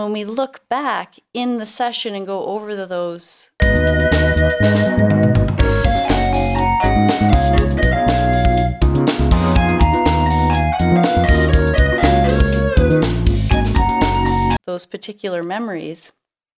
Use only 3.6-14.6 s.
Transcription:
Already playing: B4 D#5
3.62 G#1 B3 D#4 F#4 B4, kick, closed hi-hat
3.74 D#2, closed hi-hat
3.87 closed hi-hat
4.00 closed hi-hat
4.11 D#2, snare, closed hi-hat
4.36 D#2, closed hi-hat
4.50 closed hi-hat
4.60 G#2, snare
4.75 snare
4.85 B3 D#4 F#4 B4 G#5, high tom
4.97 G#2, high tom
5.10 F#5, mid tom
5.23 mid tom
5.33 G#1 D#5, floor tom
5.48 floor tom
5.58 G#1 C#4 D#4 F#4 A#4 C#5, kick, crash
5.62 A#4
5.73 closed hi-hat
5.85 F#1 C#5 F5, kick, closed hi-hat
5.95 C#4 D#4 F#4 C#5, closed hi-hat
6.05 F5 F#5 G#5
6.09 F#1 D#5, snare, closed hi-hat
6.22 closed hi-hat
6.33 F5 G#5, open hi-hat
6.56 F#5 A#5, closed hi-hat
6.80 G#1 C#4 D#4 F#4 G#4 D#5 F#5, closed hi-hat
6.96 G#2
7.09 snare, closed hi-hat
7.21 G#2
7.30 C#2 B3 D#4 F4 G#4 C#5 F5, kick, open hi-hat
7.46 closed hi-hat
7.53 G#4 C#5
7.58 kick, closed hi-hat
7.71 closed hi-hat
7.79 B4 D#5
7.83 B1, kick, closed hi-hat
7.93 B3 D#4 F4 G#4 C#5 F5
8.06 B1, snare, closed hi-hat
8.21 closed hi-hat
8.33 open hi-hat
8.45 kick
8.57 closed hi-hat
8.82 C#2 B3 D#4 F4 G#4, kick, closed hi-hat
8.94 C#3, closed hi-hat
9.07 F5, snare, closed hi-hat
9.19 C#2
9.31 F2 B3 D#4 F4 G#4 C#5, kick, open hi-hat
9.56 F5 G#5, kick, closed hi-hat
9.69 closed hi-hat
9.80 D#2 F5 A#5, kick, closed hi-hat
9.93 B3 D#4 F4 B4, closed hi-hat
10.05 D#2, snare, closed hi-hat
10.19 closed hi-hat
10.27 F#5 A#5, open hi-hat
10.50 G#5
10.54 F5, closed hi-hat
10.74 F#5
10.78 F2 B3 D#4 F4 A#4 D#5, closed hi-hat
10.92 F3
10.97 F5
11.01 B4, snare, closed hi-hat
11.16 F2
11.24 A#4 D#5
11.29 D#2 A#3 C#4 F4 F#4, kick, open hi-hat
11.42 closed hi-hat
11.49 A#4 C#5
11.53 kick, closed hi-hat
11.67 closed hi-hat
11.75 C#2 B4 D#5, kick, closed hi-hat
11.92 A#3 C#4 F4 F#4
11.98 C#5 F5
12.02 C#2, snare, closed hi-hat
12.16 closed hi-hat
12.24 A#4 C#5
12.29 open hi-hat
12.40 kick
12.53 closed hi-hat
12.76 D#2 A#3 C#4 F4 G#4 B4, kick, closed hi-hat
12.90 D#3, closed hi-hat
13.02 A#1, snare, closed hi-hat
13.27 G#1, kick, open hi-hat
13.50 G#1 A#3 C#4 D#4 F#4 D#5 G#5, kick, closed hi-hat
13.64 snare, closed hi-hat
13.76 F#1 F#5 A#5, kick, closed hi-hat
13.88 A#3 C#4 D#4 F#4, closed hi-hat
14.01 F#1, snare, closed hi-hat
14.14 closed hi-hat
14.26 F#5 A#5, open hi-hat
14.50 D#5 G#5, closed hi-hat

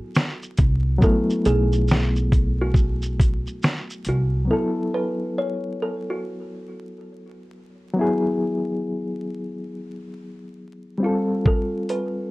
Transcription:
Already playing: F#3 B3 E4 F#4 A4
0.15 snare, shaker
0.42 shaker
0.57 C2, kick, closed hi-hat, shaker
0.98 F#3 B3, kick, shaker
1.04 A3 E4 A4
1.30 shaker
1.45 B1 G#4, closed hi-hat, shaker
1.72 shaker
1.88 snare, shaker
2.16 shaker
2.32 kick, closed hi-hat, shaker
2.62 F#4
2.74 kick, shaker
3.02 shaker
3.20 kick, closed hi-hat, shaker
3.47 shaker
3.63 snare, shaker
3.90 shaker
4.05 C2 F#4, closed hi-hat, shaker
4.45 F#3 B3
4.51 E4 A4
4.94 B4
5.38 C#5
5.82 A4
6.10 F#4
7.94 F#3 B3
7.99 E4 G#4
10.98 G3 C4
11.03 F4 A4
11.46 A4, kick
11.89 B4, closed hi-hat

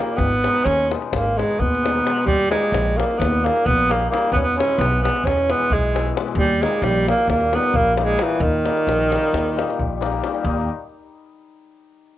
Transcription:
Already playing: A#2 D#3 G3 A#3 D#4
0.08 davul high
0.17 G#1 B3, davul low
0.32 davul high
0.44 B2 D#3 G#3 B3 D#4, davul high
0.56 davul high
0.65 D#2 C#4, davul high
0.80 davul high
0.90 B2 D#3 G#3 B3 D#4, davul high
1.02 davul high
1.11 G#1 A#3, davul high, davul low
1.26 davul high
1.37 B2 D#3 G#3 B3 D#4, davul high
1.51 davul high
1.59 D#2 B3, davul low
1.75 davul high
1.82 B2 D#3 G#3 B3 D#4, davul high
2.05 B2 D#3 G#3 B3 D#4, davul high
2.19 davul high
2.26 D#2 G3, davul low
2.50 A#2 D#3 G3 G#3 A#3 D#4, davul high
2.72 A#1, davul high
2.96 A#2 D#3 G3 A#3 D#4, davul high
3.11 davul high
3.18 D#2 B3, davul high, davul low
3.34 davul high
3.43 A#2 D#3 G3 A#3 D#4, davul high
3.56 davul high
3.65 A#1 B3, davul low
3.81 davul high
3.88 A#2 D#3 G3 A#3 D#4, davul high
4.10 A#2 D#3 G3 A#3 D#4, davul high
4.25 davul high
4.32 E2 B3 C#4, davul low
4.43 B3
4.56 B2 E3 G#3 B3 C#4 E4
4.60 davul high
4.78 B1 B3, davul high
5.01 B2 E3 G#3 B3 E4
5.05 davul high
5.17 davul high
5.24 E2 C#4, davul high, davul low
5.49 B2 E3 G#3 B3 E4, davul high
5.61 davul high
5.70 B1 G#3, davul low
5.83 davul high
5.94 B2 E3 G#3 B3 E4, davul high
6.16 B2 E3 G#3 B3 E4, davul high
6.28 davul high
6.35 D#2 G3, davul low
6.62 A#2 D#3 G3 G#3 A#3 D#4, davul high
6.82 A#1 G3, davul high
7.07 A#2 D#3 G3 A#3 D#4, davul high
7.19 davul high
7.27 D#2 A#3, davul high, davul low
7.41 davul high
7.53 A#2 D#3 G3 A#3 B3 D#4, davul high
7.64 davul high
7.74 A#1 A#3, davul low
7.87 davul high
7.94 A#2 D#3 G3 A#3, davul high
7.98 A#3 D#4
8.03 G#3
8.18 A#2 D#3 E3 G3 A#3 D#4, davul high
8.31 davul high
8.40 D#2 D#3, davul low
8.64 A#2 D#3 G3 A#3 D#4, davul high
8.77 davul high
8.87 A#1, davul high
9.01 davul high
9.10 A#2 D#3 G3 A#3 D#4, davul high
9.24 davul high
9.33 D#2, davul high
9.47 davul high
9.55 A#2 D#3 G3 A#3 D#4, davul high
9.70 davul high
9.79 A#1, davul low
10.00 A#2 D#3 G3 A#3 D#4, davul high
10.12 davul high
10.23 A#2 D#3 G3 A#3 D#4, davul high
10.34 davul high
10.44 D#2 D#3 G3 A#3 D#4, davul low

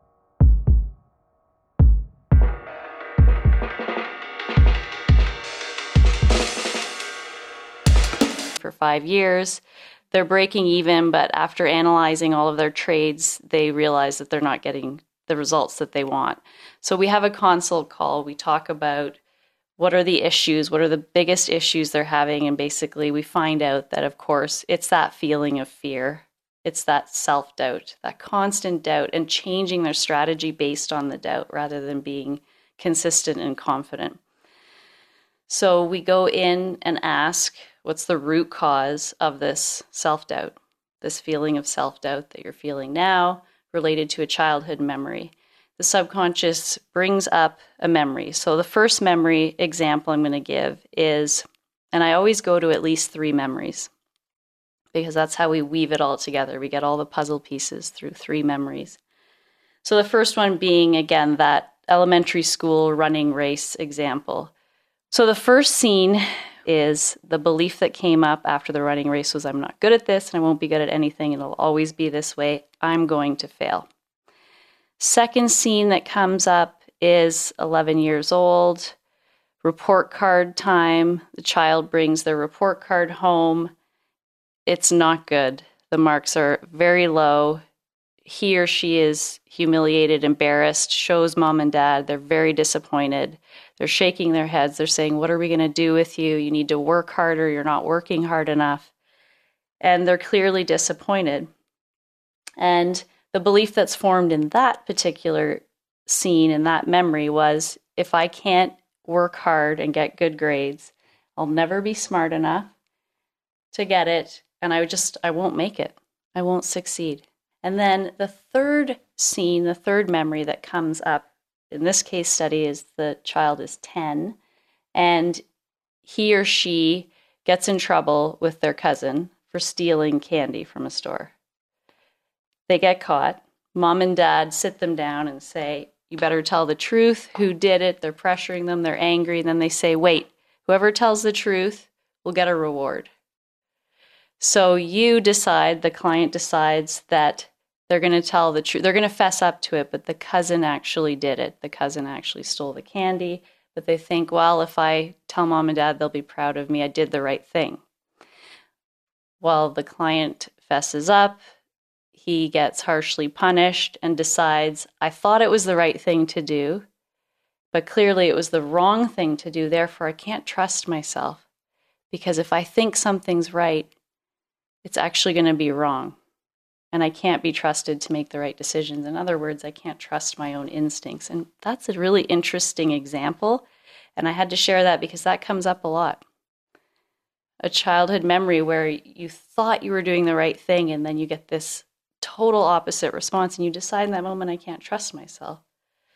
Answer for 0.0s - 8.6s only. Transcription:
0.40 kick
0.67 kick
1.79 kick
2.32 kick, ride
2.41 snare
2.48 ride
2.67 open hi-hat
2.84 ride
3.00 ride
3.18 kick, ride
3.27 snare
3.36 ride
3.45 kick
3.52 ride
3.62 snare
3.70 ride
3.79 snare
3.88 snare, ride
3.96 snare
4.04 ride
4.22 ride
4.39 ride
4.49 snare
4.57 kick, ride
4.66 snare
4.74 ride
4.83 ride
4.92 ride
5.08 kick, ride
5.18 snare
5.26 ride
5.44 open hi-hat
5.61 ride
5.78 ride
5.95 kick, ride
6.05 snare
6.13 ride
6.22 kick
6.30 snare, open hi-hat
6.34 snare, open hi-hat
6.39 snare, open hi-hat
6.47 ride
6.57 snare
6.65 snare, ride
6.74 snare
6.82 ride
7.00 ride
7.86 kick, closed hi-hat, ride, crash
7.96 cross-stick, snare
8.04 closed hi-hat, ride
8.13 cross-stick
8.21 snare, closed hi-hat, open hi-hat
8.30 closed hi-hat
8.39 open hi-hat, ride

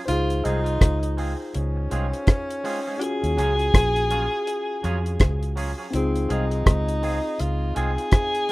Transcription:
0.06 C#2 D#4 F4 C5, closed hi-hat
0.10 F4 G#4
0.30 closed hi-hat
0.44 C2 G#3 C4 D#4 F4 G#4, closed hi-hat
0.66 closed hi-hat
0.81 C#2, kick, cross-stick, closed hi-hat
1.03 closed hi-hat
1.17 G#3 C4 F4 G#4, open hi-hat
1.54 C#2 C#4, closed hi-hat
1.76 muted clean electric guitar stroke
1.91 C2 G#3 C4 F4 G#4, closed hi-hat
2.13 closed hi-hat
2.27 kick, cross-stick, closed hi-hat
2.50 closed hi-hat
2.64 G#3 C4 F4 G#4, open hi-hat
2.86 G#3 C4 F4 G#4
2.98 C#4 F4 G#4, closed hi-hat
3.02 F#4 G#4
3.23 D#2, closed hi-hat
3.37 C#2 F#3 C#4 F4 G#4, closed hi-hat
3.59 closed hi-hat
3.74 A#1, kick, cross-stick, closed hi-hat
3.96 closed hi-hat
4.10 F#3 C#4 F4 G#4, closed hi-hat
4.47 closed hi-hat
4.83 F2 F#3 C#4 F4 G#4, closed hi-hat
5.06 closed hi-hat
5.20 C#2, kick, cross-stick, closed hi-hat
5.43 closed hi-hat
5.56 F#3 C#4 F4 G#4, open hi-hat
5.78 F#3 C#4 F4 G#4
5.91 C#2 C4 D#4, closed hi-hat
5.95 C4 F4 G#4
6.16 closed hi-hat
6.29 C2 G#3 C4 D#4 F4 G#4, closed hi-hat
6.51 closed hi-hat
6.66 C#2, kick, cross-stick, closed hi-hat
6.88 closed hi-hat
7.02 G#3 C4 F4 G#4, open hi-hat
7.39 C#2 F4, closed hi-hat
7.75 C2 G#3 C4 F4 G#4, closed hi-hat
7.98 closed hi-hat
8.12 kick, cross-stick, closed hi-hat
8.35 closed hi-hat
8.49 G#3

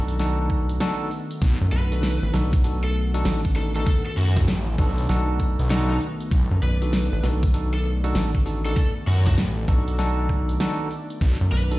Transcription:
Already playing: B1 D#3 A3 B3 D4 D#4 F#4 A4
0.08 closed hi-hat
0.19 D4 D#4 F#4 A4, snare, closed hi-hat
0.50 kick, cross-stick
0.69 closed hi-hat
0.80 D4 D#4 F#4 A4, snare, closed hi-hat
1.11 open hi-hat
1.31 closed hi-hat
1.42 B1, kick, closed hi-hat
1.61 F#2
1.72 B1 B4
1.92 D4 D#4 F#4 A4, closed hi-hat
2.03 snare, closed hi-hat
2.23 A1
2.33 B1 D4 D#4 F#4 A4, snare, open hi-hat
2.53 kick, closed hi-hat
2.64 D4 D#4 F#4 A4, closed hi-hat
2.84 A4
3.14 D4 D#4 F#4 A4, closed hi-hat
3.25 A1, snare, closed hi-hat
3.45 kick
3.56 D4 D#4 F#4 A4, open hi-hat
3.75 D4 D#4 F#4 A4, closed hi-hat
3.86 A4, kick, closed hi-hat
4.06 A4
4.17 F#2 F#4, closed hi-hat
4.37 D4 D#4 F#4 A4, kick, cross-stick, closed hi-hat
4.48 A1, snare, closed hi-hat
4.78 B1 D4 D#4 F#4 A4, kick, open hi-hat
4.98 closed hi-hat
5.09 B1 D4 D#4 F#4 A4, snare, closed hi-hat
5.40 kick, cross-stick, closed hi-hat
5.59 B1, closed hi-hat
5.70 D4 D#4 F#4 A4, snare, closed hi-hat
5.90 D#4
6.01 open hi-hat
6.21 closed hi-hat
6.31 B1 D5, kick, closed hi-hat
6.51 F#2
6.62 B1 B4
6.82 D4 D#4 F#4 A4, closed hi-hat
6.93 snare, closed hi-hat
7.12 A1
7.23 B1 D4 D#4 F#4 A4, snare, open hi-hat
7.43 kick, closed hi-hat
7.54 D4 D#4 F#4 A4, closed hi-hat
7.74 A4
8.04 D4 D#4 F#4 A4, closed hi-hat
8.15 A1, snare, closed hi-hat
8.35 kick
8.46 D4 D#4 F#4 A4, open hi-hat
8.65 D4 D#4 F#4 A4, closed hi-hat
8.76 A4, kick, closed hi-hat
9.07 F#2 F#4
9.27 D4 D#4 F#4 A4, kick, cross-stick, closed hi-hat
9.37 A1, snare, closed hi-hat
9.68 B1 D4 D#4 F#4 A4, kick, open hi-hat
9.88 closed hi-hat
9.99 D4 D#4 F#4 A4, snare, closed hi-hat
10.29 kick, cross-stick
10.49 closed hi-hat
10.60 D4 D#4 F#4 A4, snare, closed hi-hat
10.91 open hi-hat
11.10 closed hi-hat
11.21 B1, kick, closed hi-hat
11.41 F#2
11.52 B1 B4
11.71 D4 D#4 F#4 A4, closed hi-hat

